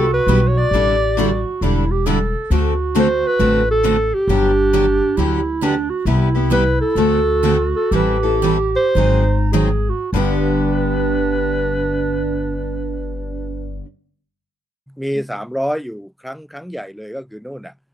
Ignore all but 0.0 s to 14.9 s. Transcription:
Already playing: C2 F#4
0.13 B4
0.27 B1 G3 B3 E4 G4
0.47 C#5
0.57 D5
0.71 A1 D3 G3 D4 E4 G4 A4
1.17 D3 G3 D4 E4 F#4 A4
1.61 E1 D3 G3 D4 E4 A4
1.91 G4
2.06 D3 G3 D4 E4 A4
2.50 D2 D3 A3 C4 F#4 A4
2.95 D3 A3 C4 F#4 A4
2.99 C5
3.27 B4
3.39 A1 D3 A3 C4 F#4 A4
3.71 A4
3.83 D3 A3 C4 F#4 A4
4.14 G4
4.28 G1 D3 F#3 B3 D4 G4
4.73 D3 F#3 B3 D4 G4
5.17 D2 D3 F#3 B3 D4 E4 G4
5.63 D3 F#3 B3 D4 G4
5.90 F#4
6.05 C2 C3 G3 B3 E4 G4
6.35 B3 E4 G4
6.52 C3 G3 B3 E4 G4 B4
6.81 A4
6.95 D2 D3 A3 C4 F#4 A4
7.44 D3 A3 C4 F#4 A4
7.76 A4
7.91 A1 E3 G3 C4 E4 G4 A4 B4
8.23 C4 E4 A4
8.44 E3 G3 C4 E4 A4
8.76 C5
8.95 G#1 D#3 F#3 C4 D#4 G#4
9.53 D#3 F#3 C4 D#4 G#4
9.90 F#4
10.13 G1 G2 D3 B3 D4 G4 B4

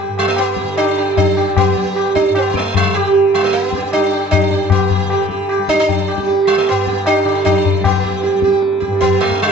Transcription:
Already playing: D3 G3
0.00 G4
0.09 G2
0.18 G3, tabla na
0.28 A3
0.36 B3, tabla na
0.57 G4, tabla ke
0.64 D3
0.77 D4, tabla na
0.97 G4, tabla na
1.17 G3 D4, tabla tin, tabla ge
1.37 G4, tabla na
1.57 B3, tabla na, tabla ge
1.74 G3 G4, tabla ge
1.95 G4, tabla na
2.15 D4, tabla ke
2.30 G2
2.35 B3, tabla na
2.50 B3
2.54 A3, tabla ke
2.74 G3, tabla tin, tabla ge
2.85 D3
2.94 G4, tabla na
3.14 G4, tabla tin
3.34 G3, tabla na
3.40 G3 B3
3.44 A3
3.53 B3, tabla te
3.63 tabla te
3.73 G4, tabla ke
3.83 tabla te
3.92 G3 D4, tabla na
4.12 G4, tabla na
4.31 D4, tabla na, tabla ge
4.49 G2 G4, tabla te
4.70 B3, tabla na, tabla ge
4.90 G4, tabla ge
5.04 D3
5.10 G4, tabla na
5.29 G4, tabla ke
5.49 G4, tabla na
5.58 G3
5.69 D4, tabla ke
5.80 D4
5.89 tabla tin, tabla ge
6.08 G4, tabla na
6.15 G3, tabla ke
6.27 G4, tabla tin
6.47 G3, tabla na
6.58 A3
6.67 G2 B3, tabla na
6.87 G4, tabla ke
7.06 D4, tabla na
7.25 D3 G4, tabla na
7.45 D4, tabla na, tabla ge
7.65 tabla ge
7.80 G3
7.84 B3, tabla na, tabla ge
8.04 G4, tabla ge
8.23 G4, tabla te
8.33 G3, tabla te
8.42 G4, tabla ke
8.52 tabla te
8.62 tabla te
8.73 tabla te
8.80 G4, tabla ke
8.88 G2
8.93 tabla te
9.01 B3, tabla tin, tabla ge
9.21 A3, tabla na
9.31 tabla ke
9.41 D3 G3, tabla tin

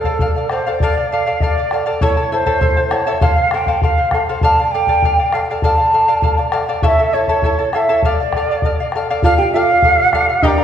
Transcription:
Already playing: A4
0.04 A4 D5 F5, bombo low
0.19 A4 D5 F5, bombo low
0.36 D5 F5
0.50 A4 C5 D5 F5, bombo rim
0.66 A4 D5 F5
0.80 A4 D5 F5, bombo low
0.97 D5 F5
1.10 A4 D5 F5
1.26 A4 D5 F5
1.35 F5
1.40 A4 D5 F5, bombo low
1.57 D5 F5
1.71 A4 D5 F5, bombo rim
1.86 A4 D5 F5
2.01 E4 A4 C#5 E5 A5, bombo low
2.17 E4 A4 A5
2.32 E4 A4 C5 E5 A5
2.46 E4 A4 C#5 E5 A5, bombo low
2.61 E4 A4 E5 A5, bombo low
2.77 E4 A4 A5
2.91 E4 A4 C#5 E5 A5, bombo rim
3.07 E4 A4 C#5 E5 A5
3.21 A4 C5 F5, bombo low
3.36 C5 F5
3.51 A4 C5 F5 G5, bombo rim
3.66 A4 C5 F5, bombo low
3.82 A4 C5 F5, bombo low
3.98 C5 F5
4.11 A4 C5 F5, bombo rim, bombo low
4.29 A4 C5 F5
4.41 A4 D5 F5 A5, bombo low
4.59 D5 F5
4.64 A5
4.71 A4 D5 F5 G5
4.87 A4 D5 F5, bombo low
5.02 A4 D5 F5, bombo low
5.19 D5 F5
5.32 A4 D5 F5, bombo rim
5.51 A4 D5 F5
5.62 A4 D5 F5 A5, bombo low
5.77 D5 F5
5.93 A4 D5 F5
6.08 A4 D5 F5
6.22 A4 D5 F5, bombo low
6.38 D5 F5
6.52 A4 D5 F5, bombo rim
6.69 A4 D5 F5
6.82 E4 A4 C#5 E5 F5 A5, bombo low
6.99 E4 A4 A5
7.13 E4 A4 C#5 E5 A5
7.27 E4 A4 C#5 E5 A5, bombo low
7.42 E4 A4 E5 A5, bombo low
7.58 E4 A4 A5
7.73 E4 A4 E5 F5 A5, bombo rim
7.77 E5
7.89 E4 A4 C#5 E5 A5
8.02 A4 D5 F5, bombo low
8.20 D5 F5
8.33 A4, bombo rim, bombo low
8.37 D5 F5
8.51 A4 D5 F5
8.62 A4 D5 F5, bombo low
8.80 D5 F5
8.92 A4 D5, bombo rim
8.97 F5
9.10 A4 D5 F5
9.23 F4 A4 D5 F5, bombo low
9.37 G4 F5 G5
9.42 D5
9.52 F4 A4 D5 F5
9.70 D5 F5
9.82 A4 D5 F5, bombo low
9.99 D5 F5
10.13 A4 D5 F5, bombo rim, bombo low
10.29 D5 F5
10.42 D4 G4 A#4 D5 D#5 G5 A#5, bombo low
10.47 D5
10.58 A#4 D5 A#5

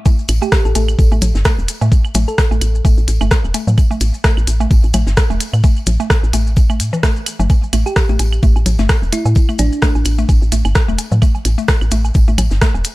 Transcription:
0.05 A3, kick, tambourine, low woodblock, maracas
0.18 closed hi-hat, maracas
0.28 A1, closed hi-hat, tambourine, claves, maracas
0.42 A3 G4, closed hi-hat, low woodblock, maracas
0.52 kick, cross-stick, snare, tambourine, maracas
0.65 A1 A4, maracas
0.75 A1 A3 A4, closed hi-hat, tambourine, low woodblock, maracas
0.88 claves, maracas
0.99 A1, kick, tambourine, maracas
1.12 A1 A3, low woodblock, maracas
1.21 A1, closed hi-hat, tambourine, low conga, maracas
1.35 G1, snare, maracas
1.45 A3, kick, cross-stick, snare, closed hi-hat, tambourine, claves, low woodblock, maracas
1.58 E1, maracas
1.68 closed hi-hat, tambourine, maracas
1.81 A2 A3, low woodblock, maracas
1.92 kick, tambourine, maracas
2.05 claves, maracas
2.15 A1 A3, closed hi-hat, tambourine, low conga, low woodblock, maracas
2.28 A4, maracas
2.38 kick, cross-stick, snare, tambourine, maracas
2.51 A1 A3, low woodblock, maracas
2.61 A1, closed hi-hat, tambourine, claves, maracas
2.75 maracas
2.85 A1 A3, kick, tambourine, low woodblock, maracas
2.98 A1, maracas
3.08 A1, closed hi-hat, tambourine, maracas
3.19 G1 A3, closed hi-hat, claves, low woodblock, maracas
3.31 kick, cross-stick, snare, closed hi-hat, tambourine, maracas
3.44 E1, maracas
3.54 A3, closed hi-hat, tambourine, low woodblock, maracas
3.67 A2, low conga, maracas
3.77 kick, tambourine, claves, maracas
3.91 A3, closed hi-hat, low woodblock, maracas
4.00 A1, closed hi-hat, tambourine, maracas
4.14 closed hi-hat, maracas
4.24 A3, kick, cross-stick, snare, tambourine, low woodblock, maracas
4.37 A1, claves, maracas
4.47 A1, closed hi-hat, tambourine, maracas
4.60 A3, low woodblock, maracas
4.71 A1, kick, tambourine, maracas
4.83 A1, maracas
4.94 A1 A3, closed hi-hat, tambourine, low conga, claves, low woodblock, maracas
5.07 G1, snare, maracas
5.17 kick, cross-stick, snare, closed hi-hat, tambourine, maracas
5.30 E1 A3, low woodblock, maracas
5.40 closed hi-hat, tambourine, maracas
5.53 A2, claves, maracas
5.64 A3, kick, tambourine, low woodblock, maracas
5.76 maracas
5.87 A1, closed hi-hat, tambourine, low conga, maracas
6.00 A3, low woodblock, maracas
6.10 kick, cross-stick, snare, tambourine, claves, maracas
6.23 A1, maracas
6.33 A1 A3, closed hi-hat, tambourine, low woodblock, maracas
6.47 maracas
6.56 kick, tambourine, maracas
6.70 A3, claves, low woodblock, maracas
6.80 A2, closed hi-hat, tambourine, maracas
6.93 E3, closed hi-hat, maracas
7.03 A3, kick, cross-stick, snare, closed hi-hat, tambourine, low woodblock, maracas
7.16 maracas
7.26 closed hi-hat, tambourine, claves, maracas
7.39 G1 A3, low conga, low woodblock, maracas
7.50 kick, tambourine, low woodblock, maracas
7.63 closed hi-hat, maracas
7.73 A1 A3, closed hi-hat, tambourine, claves, maracas
7.86 G4, closed hi-hat, low woodblock, maracas
7.96 kick, cross-stick, snare, tambourine, maracas
8.09 A1 A3, maracas
8.19 A1, closed hi-hat, tambourine, low woodblock, maracas
8.33 claves, maracas
8.42 A1 A3, kick, tambourine, maracas
8.56 A1, low woodblock, maracas
8.66 A1, closed hi-hat, tambourine, low conga, maracas
8.78 G1 A3, snare, maracas
8.89 kick, cross-stick, snare, closed hi-hat, tambourine, claves, low woodblock, maracas
9.02 E1, maracas
9.13 A3 E4, closed hi-hat, tambourine, maracas
9.25 A2, low woodblock, maracas
9.35 kick, tambourine, maracas
9.49 A3, claves, maracas
9.59 A1 D4, closed hi-hat, tambourine, low conga, low woodblock, maracas
9.72 maracas
9.82 A3, kick, cross-stick, snare, tambourine, maracas
9.95 A1, low woodblock, maracas
10.05 A1, closed hi-hat, tambourine, claves, maracas
10.18 A3, maracas
10.29 A1, kick, tambourine, low woodblock, maracas
10.42 A1, maracas
10.52 A1 A3, closed hi-hat, tambourine, maracas
10.65 G1, closed hi-hat, claves, low woodblock, maracas
10.75 kick, cross-stick, snare, closed hi-hat, tambourine, maracas
10.88 E1 A3, maracas
10.98 closed hi-hat, tambourine, low woodblock, maracas
11.12 A2, low conga, maracas
11.22 A3, kick, tambourine, claves, maracas
11.35 closed hi-hat, low woodblock, maracas
11.45 A1, closed hi-hat, tambourine, maracas
11.58 A3, closed hi-hat, maracas
11.68 kick, cross-stick, snare, tambourine, low woodblock, maracas
11.81 A1, claves, maracas
11.91 A1 A3, closed hi-hat, tambourine, maracas
12.05 low woodblock, maracas
12.14 A1, kick, tambourine, maracas
12.28 A1 A3, maracas
12.38 A1, closed hi-hat, tambourine, low conga, claves, low woodblock, maracas
12.51 G1, snare, maracas
12.61 A3, kick, cross-stick, snare, closed hi-hat, tambourine, maracas
12.74 E1, low woodblock, maracas
12.84 closed hi-hat, tambourine, maracas

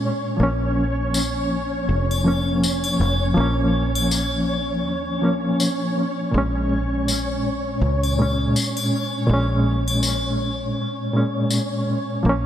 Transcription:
Already playing: A#2 G#3 C#4 C#5
0.37 A#1 F3 A#3
0.43 C#4
1.14 tambourine
1.89 F1
2.11 triangle
2.24 F3 A#3 C#4
2.63 tambourine
2.84 triangle
3.00 F1
3.34 A#1 F3 A#3
3.40 C#4
3.95 triangle
4.11 tambourine
4.86 D#2
5.21 F3 A#3 C#4
5.45 A#1
5.60 tambourine
6.31 A#1 A#2 G#3
6.38 C#4
7.08 tambourine
7.81 C#2
8.03 triangle
8.18 A#2 G#3 C#4
8.56 tambourine
8.77 triangle
9.27 A#1 A#2 G#3
9.34 C#4
9.88 triangle
10.03 tambourine
11.13 A#2 G#3 C#4
11.51 tambourine
12.23 A#1 F3 A#3
12.29 C#4

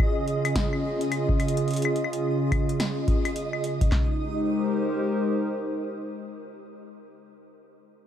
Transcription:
Already playing: C#3 C#4 F4 G#4 D#5
0.00 claves
0.28 closed hi-hat
0.45 closed hi-hat, claves
0.56 kick, snare, closed hi-hat
0.73 claves
1.01 closed hi-hat
1.12 closed hi-hat, claves
1.29 kick
1.40 closed hi-hat, claves
1.48 closed hi-hat
1.57 closed hi-hat
1.68 closed hi-hat
1.71 closed hi-hat
1.74 closed hi-hat
1.76 closed hi-hat
1.82 closed hi-hat, claves
1.96 closed hi-hat
2.04 claves
2.13 closed hi-hat
2.52 kick, closed hi-hat, claves
2.69 closed hi-hat
2.80 snare, closed hi-hat, claves
3.08 kick, closed hi-hat
3.25 closed hi-hat, claves
3.36 closed hi-hat
3.53 claves
3.64 closed hi-hat
3.81 kick, closed hi-hat
3.92 G#3, kick, snare, clap
4.02 D#4
4.12 G4
4.18 A#4
4.27 C5

